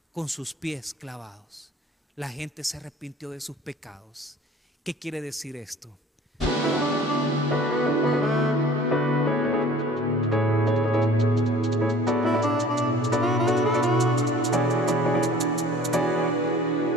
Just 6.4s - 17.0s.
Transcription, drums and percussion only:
8.56 shaker
8.66 shaker
8.83 shaker
8.91 shaker
9.09 shaker
9.27 shaker
9.62 shaker
9.79 shaker
9.97 shaker
10.23 shaker
10.32 shaker
10.67 shaker
10.76 shaker
10.94 shaker
11.02 shaker
11.20 shaker
11.37 shaker
11.46 shaker
11.64 shaker
11.72 shaker
11.90 shaker
12.07 shaker
12.43 shaker
12.60 shaker
12.78 shaker
13.04 shaker
13.13 shaker
13.48 shaker
13.57 shaker
13.75 shaker
13.83 shaker
14.01 shaker
14.18 shaker
14.27 shaker
14.45 shaker
14.53 shaker
14.71 shaker
14.88 shaker
15.23 shaker
15.41 shaker
15.58 shaker
15.85 shaker
15.93 shaker

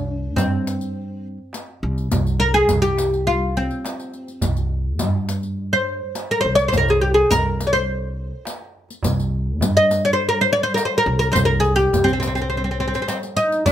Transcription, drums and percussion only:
0.37 riq, darbuka dum
0.67 riq
0.81 riq, darbuka ka
0.96 darbuka ka
1.53 riq, darbuka tek
1.67 darbuka ka
1.82 darbuka ka
1.97 riq, darbuka ka
2.11 riq, darbuka dum
2.26 riq, darbuka ka
2.40 darbuka ka
2.54 riq, darbuka ka
2.68 riq, darbuka dum
2.83 riq
2.97 riq, darbuka tek
3.12 riq, darbuka ka
3.27 riq
3.57 riq
3.71 riq
3.85 riq, darbuka tek
4.00 riq
4.13 riq, darbuka ka
4.27 riq, darbuka ka
4.41 riq, darbuka dum
4.57 riq
4.99 riq, darbuka dum
5.29 riq
5.43 riq, darbuka ka
5.58 darbuka ka
6.15 riq, darbuka tek
6.30 darbuka ka
6.59 riq
6.73 riq, darbuka dum
6.88 riq
7.31 riq, darbuka dum
7.61 riq
7.74 riq, darbuka ka
7.88 darbuka ka
8.45 riq, darbuka tek
8.60 darbuka ka
8.75 darbuka ka
8.89 riq, darbuka ka
9.03 riq, darbuka dum
9.20 riq
9.61 riq, darbuka dum
9.91 riq
10.04 riq, darbuka ka
10.19 darbuka ka
10.77 riq, darbuka tek
10.92 darbuka ka
11.07 darbuka ka
11.21 riq
11.35 riq, darbuka dum
11.64 riq, darbuka ka
11.79 riq
11.93 riq, darbuka dum
12.08 riq, darbuka ka
12.22 riq, darbuka tek
12.37 riq
12.52 darbuka ka
12.94 riq
13.08 riq, darbuka tek
13.23 riq, darbuka ka
13.37 riq, darbuka ka
13.51 riq, darbuka ka
13.65 riq, darbuka dum

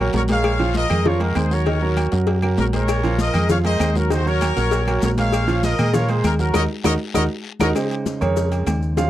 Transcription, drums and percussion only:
0.13 cowbell, high conga, low timbale, short guiro
0.28 cowbell, high conga, low agogo, short guiro
0.44 cowbell, high conga, low agogo, long guiro, claves
0.59 high conga, low agogo
0.74 cowbell, high conga, low timbale, short guiro
0.90 low conga, low agogo, short guiro, claves
1.05 cowbell, high conga, low conga, long guiro
1.20 cowbell, high conga, low agogo
1.35 cowbell, high conga, low timbale, low agogo, short guiro, claves
1.51 short guiro
1.66 cowbell, high conga, low agogo, long guiro
1.82 high conga
1.97 cowbell, high conga, low timbale, low agogo, short guiro, claves
2.12 cowbell, high conga, short guiro
2.27 cowbell, high conga, low agogo, long guiro
2.42 high conga, low agogo, claves
2.58 cowbell, high conga, low timbale, short guiro
2.73 cowbell, high conga, low agogo, short guiro
2.88 cowbell, high conga, low agogo, long guiro, claves, maracas
3.03 high conga, low agogo, maracas
3.19 cowbell, high conga, low timbale, short guiro, maracas
3.34 low conga, low agogo, short guiro, claves, maracas
3.49 cowbell, high conga, low conga, long guiro, maracas
3.64 cowbell, high conga, low agogo, maracas
3.80 cowbell, high conga, low timbale, low agogo, short guiro, claves, maracas
3.95 high conga, short guiro, maracas
4.10 cowbell, low agogo, long guiro, maracas
4.26 high conga, maracas
4.41 cowbell, high conga, low timbale, low agogo, short guiro, claves, maracas
4.57 cowbell, high conga, short guiro, maracas
4.71 cowbell, high conga, low agogo, long guiro, maracas
4.87 high conga, low agogo, claves, maracas
5.02 cowbell, high conga, low timbale, short guiro, maracas
5.18 cowbell, high conga, low agogo, short guiro, maracas
5.33 cowbell, low agogo, long guiro, claves, maracas
5.48 high conga, low agogo, maracas
5.63 cowbell, high conga, low timbale, short guiro, maracas
5.78 low conga, low agogo, short guiro, claves, maracas
5.93 cowbell, high conga, low conga, long guiro, maracas
6.09 cowbell, high conga, low agogo, maracas
6.24 cowbell, high conga, low timbale, low agogo, short guiro, claves, maracas
6.39 high conga, short guiro, maracas
6.54 cowbell, high conga, high timbale, long guiro, claves, maracas
6.84 cowbell, high conga, high timbale, long guiro, claves, maracas
7.14 cowbell, high conga, high timbale, long guiro, claves, maracas
7.60 cowbell, high conga, high timbale, long guiro, claves, maracas
7.75 cowbell, high conga, low agogo, claves, maracas
7.91 high conga, low agogo, maracas
8.06 cowbell, high conga, low timbale, maracas
8.21 low conga, low agogo, claves, maracas
8.37 cowbell, high conga, maracas
8.52 cowbell, high conga, low agogo, maracas
8.67 cowbell, high conga, low timbale, low agogo, claves, maracas
8.82 maracas
8.97 cowbell, high conga, low agogo, maracas

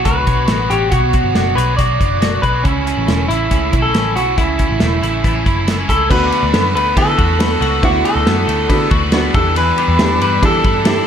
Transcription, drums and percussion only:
0.05 kick, closed hi-hat
0.27 kick, closed hi-hat
0.48 snare, closed hi-hat
0.71 closed hi-hat
0.92 kick, closed hi-hat
1.13 kick, closed hi-hat
1.35 snare, closed hi-hat
1.58 closed hi-hat
1.79 kick, closed hi-hat
2.01 kick, closed hi-hat
2.22 snare, closed hi-hat
2.43 kick, closed hi-hat
2.65 kick, closed hi-hat
2.87 closed hi-hat
3.08 snare, closed hi-hat
3.31 closed hi-hat
3.51 kick, closed hi-hat
3.73 kick, closed hi-hat
3.94 snare, closed hi-hat
4.17 closed hi-hat
4.38 kick, closed hi-hat
4.59 kick, closed hi-hat
4.80 snare, closed hi-hat
5.03 closed hi-hat
5.24 kick, closed hi-hat
5.46 kick, closed hi-hat
5.68 snare, closed hi-hat
5.89 kick, closed hi-hat
6.11 kick, crash
6.32 ride
6.54 snare, ride
6.77 ride
6.97 kick, ride
7.19 kick, ride
7.40 snare, ride
7.62 ride
7.83 kick, ride
8.05 ride
8.27 snare, ride
8.49 ride
8.70 kick, ride
8.91 kick, ride
9.12 snare, ride
9.34 kick, ride
9.56 ride
9.78 ride
9.99 snare, ride
10.21 ride
10.43 kick, ride
10.64 kick, ride
10.85 snare, ride

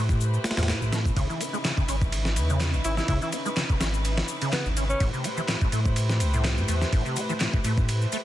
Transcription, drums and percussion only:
0.09 kick, shaker
0.21 shaker
0.34 shaker
0.44 snare, ride, shaker
0.51 snare, ride
0.57 snare, ride, shaker
0.63 snare, ride
0.68 snare, clap, ride, shaker
0.82 shaker
0.92 snare, ride, shaker
1.05 kick, shaker
1.16 kick, ride, shaker
1.30 shaker
1.41 ride, shaker
1.54 shaker
1.65 snare, clap, ride, shaker
1.78 kick, shaker
1.89 ride, shaker
2.02 kick, shaker
2.12 ride, shaker
2.25 snare, shaker
2.36 ride, shaker
2.50 shaker
2.60 snare, clap, ride, shaker
2.74 shaker
2.84 ride, shaker
2.97 snare, shaker
3.08 kick, ride, shaker
3.22 shaker
3.33 ride, shaker
3.46 shaker
3.57 snare, clap, ride, shaker
3.70 kick, shaker
3.81 snare, ride, shaker
3.94 shaker
4.05 ride, shaker
4.17 snare, ride, shaker
4.28 shaker
4.41 ride, shaker
4.53 snare, clap, ride, shaker
4.66 shaker
4.77 ride, shaker
4.90 shaker
5.00 kick, ride, shaker
5.14 shaker
5.24 ride, shaker
5.37 shaker
5.48 snare, clap, ride, shaker
5.61 kick, shaker
5.72 ride, shaker
5.85 kick, shaker
5.96 ride, shaker
6.09 snare, shaker
6.20 ride, shaker
6.34 shaker
6.44 snare, clap, ride, shaker
6.58 shaker
6.68 ride, shaker
6.81 snare, shaker
6.93 kick, ride, shaker
7.06 shaker
7.16 ride, shaker
7.29 shaker
7.40 snare, clap, ride, shaker
7.53 kick, shaker
7.64 ride, shaker
7.78 kick, shaker
7.89 ride, shaker
8.01 shaker
8.12 ride, shaker

